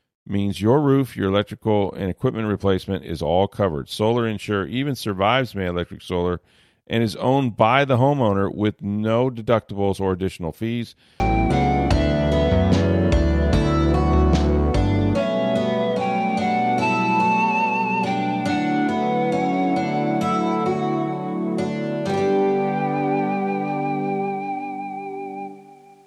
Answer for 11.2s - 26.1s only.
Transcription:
11.20 11.46 A1 loud
11.20 11.87 B2 medium
11.20 11.50 F#3 medium
11.20 11.87 F#3 medium
11.20 11.88 A3 medium
11.20 22.01 B3 medium
11.20 11.87 E4 medium
11.20 11.54 G5 medium
11.50 11.89 C#2 medium
11.50 11.90 D4 medium
11.50 11.92 F#5 medium
11.91 12.48 D2 loud
11.91 15.12 E3 medium
11.91 15.12 F#3 medium
11.91 18.42 A3 medium
11.91 12.31 D4 medium
11.91 15.12 E4 medium
11.91 12.75 E5 medium
11.91 kick loud
11.91 floor tom loud
12.32 12.72 B3 medium
12.51 13.09 F#2 medium
12.51 floor tom medium
12.72 13.13 C#3 medium
12.72 14.35 D5 medium
12.72 snare medium
13.12 13.51 D2 medium
13.12 13.53 D4 medium
13.12 kick medium
13.53 14.70 D2 loud
13.53 13.94 E4 medium
13.53 kick medium
13.53 floor tom soft
13.94 14.75 F#4 medium
14.13 floor tom medium
14.33 snare medium
14.74 15.13 G1 medium
14.74 15.15 D4 medium
14.74 kick medium
15.14 18.42 B2 medium
15.14 18.42 F#3 medium
15.14 18.42 G3 medium
15.14 15.55 C#4 medium
15.14 16.01 E5 medium
15.56 15.96 B3 medium
15.96 16.37 C#4 medium
15.96 16.42 G5 medium
16.37 16.78 D4 medium
16.37 16.82 F#5 medium
16.78 17.19 E4 medium
16.78 18.07 A5 loud
17.20 18.03 F#4 medium
18.03 18.44 D4 medium
18.03 18.49 G5 medium
18.45 22.02 D3 medium
18.45 22.02 F#3 medium
18.45 22.02 A3 medium
18.45 18.88 D4 medium
18.45 22.02 E4 medium
18.45 21.12 F#5 medium
18.89 19.32 B3 medium
19.32 19.76 C#4 medium
19.76 20.20 D4 medium
20.21 20.65 E4 medium
20.66 21.58 F#4 medium
21.58 22.05 D4 medium
22.05 25.44 D3 medium
22.05 25.44 G3 medium
22.05 25.44 B3 medium
22.05 25.44 D4 medium
22.05 25.44 G4 medium
22.05 25.46 G5 medium
22.09 22.13 B3 medium
22.13 25.52 D4 medium
22.13 25.56 G4 medium

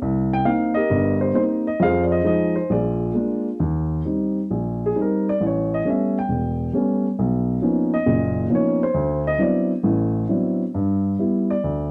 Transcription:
0.02 0.41 C2 medium
0.33 0.46 G5 medium
0.45 0.78 A#3 soft
0.45 0.78 C4 soft
0.45 0.78 D#4 medium
0.45 0.74 F5 medium
0.74 1.62 G4 medium
0.74 1.62 A#4 medium
0.74 1.17 D#5 medium
0.90 1.29 G1 medium
0.90 1.30 G2 medium
1.21 1.34 C5 medium
1.34 1.67 A#3 soft
1.34 1.67 C4 soft
1.34 1.67 D#4 medium
1.34 1.42 C5 medium
1.67 1.81 D#5 medium
1.80 2.19 F2 medium
1.80 2.19 F3 medium
1.80 2.68 G#4 medium
1.80 2.03 F5 medium
1.85 2.54 C5 medium
2.03 2.11 D5 medium
2.12 2.25 D#5 medium
2.24 2.57 F3 medium
2.24 2.57 G#3 soft
2.24 2.57 D#4 medium
2.24 2.55 D#5 medium
2.56 2.71 C5 medium
2.70 3.10 A#1 medium
2.70 3.58 F4 medium
2.70 3.59 G#4 medium
2.70 3.44 D5 medium
3.14 3.48 G#3 soft
3.14 3.48 A#3 soft
3.14 3.48 D4 medium
3.60 4.00 D#2 medium
4.05 4.38 G3 soft
4.05 4.39 C4 soft
4.05 4.39 D#4 soft
4.51 4.90 A#1 medium
4.86 4.98 G#4 medium
4.96 5.28 G3 soft
4.96 5.28 C4 soft
4.96 5.28 D#4 medium
5.02 5.29 A#4 medium
5.29 5.42 D5 medium
5.41 5.79 A1 medium
5.46 5.73 C#5 medium
5.74 5.86 D#5 medium
5.85 6.17 G3 soft
5.85 6.17 A3 soft
5.85 6.17 B3 soft
5.85 6.17 C#4 medium
6.19 6.72 G5 medium
6.29 6.68 E1 medium
6.73 7.05 G3 soft
6.73 7.06 A3 soft
6.73 7.06 B3 soft
6.73 7.06 C#4 medium
7.19 7.57 B1 medium
7.62 7.93 F3 soft
7.62 7.94 A#3 soft
7.62 7.94 B3 soft
7.62 7.94 C#4 soft
7.62 7.94 D#4 medium
7.94 8.47 D#5 medium
8.06 8.45 F#1 medium
8.06 8.45 A#2 medium
8.49 8.82 F3 soft
8.49 8.82 A#3 soft
8.49 8.82 B3 soft
8.49 8.82 C#4 soft
8.49 8.82 D#4 medium
8.55 8.82 C#5 medium
8.83 9.23 C5 medium
8.94 9.33 D2 medium
9.27 9.40 D#5 medium
9.38 9.71 F#3 soft
9.38 9.71 B3 soft
9.38 9.71 C4 soft
9.38 9.71 D4 soft
9.38 9.71 E4 medium
9.38 9.70 D5 medium
9.83 10.23 A1 medium
9.83 10.23 A2 medium
10.29 10.62 F#3 soft
10.29 10.62 B3 soft
10.29 10.62 C4 soft
10.29 10.62 D4 soft
10.29 10.62 E4 medium
10.75 11.14 G2 medium
11.19 11.51 G3 soft
11.19 11.51 B3 soft
11.19 11.52 E4 medium
11.50 11.90 D5 medium
11.64 11.90 D2 medium

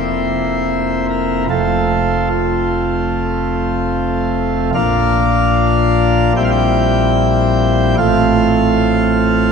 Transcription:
0.00 1.46 F1 medium
0.00 1.46 F2 medium
0.00 1.46 A#3 soft
0.00 1.46 C4 soft
0.00 1.46 E4 soft
0.00 1.06 C5 medium
1.10 1.44 A#4 medium
1.49 4.70 F1 medium
1.49 4.70 F2 medium
1.49 4.70 A3 soft
1.49 4.70 C4 medium
1.49 2.28 F4 soft
1.49 2.28 A4 loud
2.30 4.70 F4 medium
4.74 6.32 A#1 medium
4.74 6.32 A#2 medium
4.74 6.32 A#3 medium
4.74 6.32 D4 medium
4.74 6.32 F4 medium
4.74 6.32 F5 loud
6.36 7.95 A#1 medium
6.36 7.95 A#2 medium
6.36 7.95 G3 soft
6.36 7.95 C4 soft
6.36 7.95 E4 soft
6.36 6.42 G5 loud
6.44 6.49 F5 loud
6.51 7.95 G5 loud
7.98 9.51 A1 medium
7.98 9.51 A2 medium
7.98 9.51 A3 medium
7.98 9.51 C4 medium
7.98 9.51 F4 medium
7.98 9.51 F5 loud

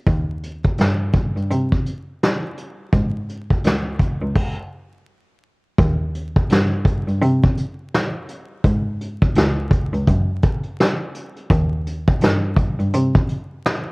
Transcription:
0.07 0.74 D#2 medium
0.07 kick loud
0.07 closed hi-hat medium
0.43 closed hi-hat medium
0.64 kick medium
0.64 closed hi-hat soft
0.78 1.32 G2 loud
0.78 snare loud
0.78 closed hi-hat medium
1.14 kick medium
1.14 closed hi-hat soft
1.36 1.50 G2 medium
1.36 closed hi-hat soft
1.51 1.84 C3 loud
1.51 closed hi-hat medium
1.72 kick medium
1.86 closed hi-hat medium
2.23 snare medium
2.23 closed hi-hat medium
2.58 closed hi-hat medium
2.93 3.60 G#2 medium
2.93 kick loud
2.93 closed hi-hat medium
3.29 closed hi-hat medium
3.50 kick medium
3.64 4.18 C#2 medium
3.64 snare loud
3.64 closed hi-hat medium
3.99 kick medium
3.99 closed hi-hat medium
4.22 4.35 C#2 medium
4.35 kick loud
4.35 crash medium
5.78 6.46 D#2 loud
5.78 kick loud
5.78 closed hi-hat medium
6.15 closed hi-hat medium
6.36 kick medium
6.50 7.04 G2 medium
6.50 snare loud
6.50 closed hi-hat medium
6.85 kick loud
6.85 closed hi-hat medium
7.08 7.21 G2 medium
7.08 closed hi-hat soft
7.22 7.55 C3 loud
7.22 closed hi-hat medium
7.44 kick medium
7.57 closed hi-hat medium
7.94 snare loud
7.94 closed hi-hat medium
8.29 closed hi-hat medium
8.64 9.32 G#2 loud
8.64 kick loud
8.64 closed hi-hat medium
9.01 closed hi-hat medium
9.22 kick medium
9.35 9.90 C#2 loud
9.35 snare loud
9.35 closed hi-hat medium
9.71 kick medium
9.71 closed hi-hat medium
9.93 10.07 C#2 medium
9.93 closed hi-hat soft
10.07 10.41 F#2 loud
10.07 kick medium
10.07 closed hi-hat medium
10.43 kick loud
10.43 closed hi-hat medium
10.63 closed hi-hat soft
10.80 snare medium
10.80 closed hi-hat medium
11.14 closed hi-hat medium
11.36 closed hi-hat soft
11.50 12.18 D#2 loud
11.50 kick loud
11.50 closed hi-hat medium
11.86 closed hi-hat medium
12.08 kick medium
12.21 12.75 G2 loud
12.21 snare loud
12.21 closed hi-hat medium
12.57 kick medium
12.57 closed hi-hat medium
12.79 12.93 G2 medium
12.79 closed hi-hat soft
12.93 13.27 C3 loud
12.93 closed hi-hat medium
13.15 kick loud
13.29 closed hi-hat medium
13.66 snare loud
13.66 closed hi-hat medium

